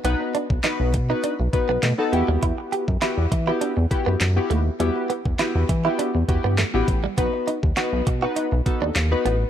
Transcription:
<<
  \new Staff \with { instrumentName = "Synth keys" } { \time 4/4 \key e \minor \tempo 4 = 101 <b dis' fis' b'>8 r8 <b dis' fis' b'>8 r16 <b dis' fis' b'>8 r16 <b dis' fis' b'>8 r16 <b dis' fis' a'>16 <b e' fis' g'>8~ | <b e' fis' g'>8. r16 <b e' fis' g'>8 r16 <b e' fis' g'>8 r16 <b e' fis' g'>8 r16 <b e' fis' g'>8 r16 | <b e' fis' g'>8 r8 <b e' fis' g'>8 r16 <b e' fis' g'>8 r16 <b e' fis' g'>8 r16 <b e' fis' g'>8 r16 | <b dis' fis' b'>8 r8 <b dis' fis' b'>8 r16 <b dis' fis' b'>8 r16 <b dis' fis' a'>8 r16 <b dis' fis' b'>8 r16 | }
  \new Staff \with { instrumentName = "Clean electric guitar" } { \time 4/4 \key e \minor b16 r16 d'16 r16 dis'16 r8 dis'16 d'16 r8 b16 a16 r8 g16 | e'16 r16 g'16 r16 e'16 r8 e'16 d'16 r8 b16 r8 a16 r16 | g16 r16 b16 r16 e'16 r8 e'16 d'16 r8 b16 a16 r8 g16 | b16 r16 dis'16 r16 fis'16 r8 fis'16 dis'16 r8 d'16 r8 b16 r16 | }
  \new Staff \with { instrumentName = "Analog synth bass" } { \clef bass \time 4/4 \key e \minor b,,16 r8 b,,16 r16 b,,16 b,8 r16 b,,16 r16 b,,16 b,16 r16 e,16 dis,16 | e,16 r8 fis,16 r16 e,16 e8 r16 e,16 r16 fis,16 fis,8 dis,8 | e,16 r8 e,16 r16 e,16 e8 r16 e,16 e,16 g,8 a,,16 a,,8 | b,,16 r8 dis,16 r16 b,,16 b,8 r16 b,,16 r16 dis,16 dis,8 a,,8 | }
  \new DrumStaff \with { instrumentName = "Drums" } \drummode { \time 4/4 hh8 hh16 bd16 <hc hh sn>8 <hh bd>8 hh8 <hh bd>8 <hc hh sn>8 hh8 | <hh bd>8 hh16 bd16 <hc hh sn>8 <hh bd>8 hh8 <hh bd>8 <hc hh sn>8 hh8 | hh8 hh16 bd16 <hc hh sn>8 <hh bd>8 hh8 <hh bd>8 <hc hh sn>8 <hh bd>8 | <hh bd>8 hh16 bd16 <hc hh sn>8 <hh bd>8 hh8 <hh bd>8 <hc hh sn>8 hh8 | }
>>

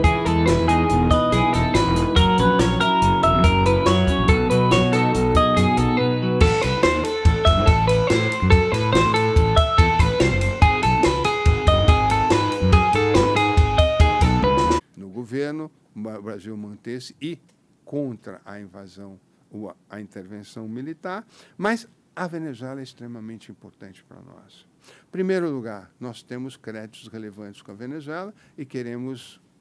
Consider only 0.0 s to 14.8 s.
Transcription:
<<
  \new Staff \with { instrumentName = "Clean electric guitar" } { \time 5/4 \key a \lydian \tempo 4 = 142 gis'8 a'8 b'8 gis'4 dis''8 gis'8 a'8 b'4 | ais'8 b'8 cis''8 ais'4 e''8 ais'8 b'8 cis''4 | a'8 b'8 cis''8 a'4 dis''8 gis'8 a'8 b'4 | a'8 b'8 c''8 a'4 e''8 a'8 b'8 c''4 |
a'8 b'8 c''8 a'4 e''8 a'8 b'8 c''4 | gis'8 a'8 b'8 gis'4 dis''8 gis'8 a'8 b'4 | gis'8 a'8 b'8 gis'4 dis''8 gis'8 a'8 b'4 | }
  \new Staff \with { instrumentName = "Clean electric guitar" } { \time 5/4 \key a \lydian << { r4 e'8 dis'4 b'8 e'8 dis'4. | r4 ais'8 e'4 ais'8 ais'8 e'4. | r4 fis'8 dis'4 gis'8 fis'8 dis'4. | r1 r4 |
r1 r4 | r1 r4 | r1 r4 | } \\ { e8 gis4. b,2 e8 gis8 | fis8 cis'4. cis2 fis8 cis'8 | b,8 fis4. b,2 b,8 fis8 | r1 r4 |
r1 r4 | r1 r4 | r1 r4 | } >> }
  \new Staff \with { instrumentName = "Fingered electric bass" } { \clef bass \time 5/4 \key a \lydian cis,16 r16 e,8 e,,16 e,8. e,,8 r8 b,,16 r16 e,,16 r16 gis,,16 e,,8 r16 | fis,,16 r16 ais,,16 r16 ais,,8 r8 fis,,16 r16 e,,16 fis,16 fis,,4 fis,8 r16 ais,,16 | b,,8 b,8 b,,16 b,8. b,,8 r8 fis,16 r16 b,,16 r4 r16 | a,,16 r16 c,16 r16 dis,8 r8 a,,16 r16 fis,,16 a,16 a,,4 a,8 r16 fis,16~ |
fis,16 r16 a,8 a,,16 a,8. a,,8 r8 e,16 r16 a,,16 r16 c,16 fis,,8 r16 | gis,,16 r16 b,,16 r16 cis,8 r8 gis,,16 r16 fis,,16 gis,16 gis,,4 gis,8 r16 fis,16~ | fis,16 r16 gis,8 gis,,16 gis,8. gis,,8 r8 dis,16 r16 b,,8 cis,8 dis,8 | }
  \new DrumStaff \with { instrumentName = "Drums" } \drummode { \time 5/4 <hh bd>8 hh8 <hh sn>8 hh8 hh8 <hh bd sn>8 <hh sn>8 <hh sn>8 <hh sn>8 <hh sn>8 | <hh bd>8 hh8 <hh sn>8 hh8 hh8 hh8 <hh bd>8 hh8 <hh sn>8 <hh bd>8 | <hh bd>8 hh8 <hh sn>8 <hh sn>8 hh8 <hh bd>8 <hh sn>8 hh8 r4 | <cymc bd>8 <cymr sn>8 <cymr sn>8 cymr8 <bd cymr>8 <bd cymr sn>8 <bd cymr sn>8 cymr8 <cymr sn>8 cymr8 |
<bd cymr>8 <cymr sn>8 <cymr sn>8 cymr8 <bd cymr>8 <bd cymr>8 <bd cymr>8 <bd cymr sn>8 <cymr sn>8 cymr8 | <bd cymr>8 <cymr sn>8 <cymr sn>8 cymr8 <bd cymr>8 <bd cymr>8 <bd cymr>8 cymr8 <cymr sn>8 cymr8 | <bd cymr>8 cymr8 <cymr sn>8 cymr8 <bd cymr>8 <bd cymr>8 <bd cymr>8 <bd cymr sn>8 \tuplet 3/2 { tommh8 sn8 sn8 } | }
>>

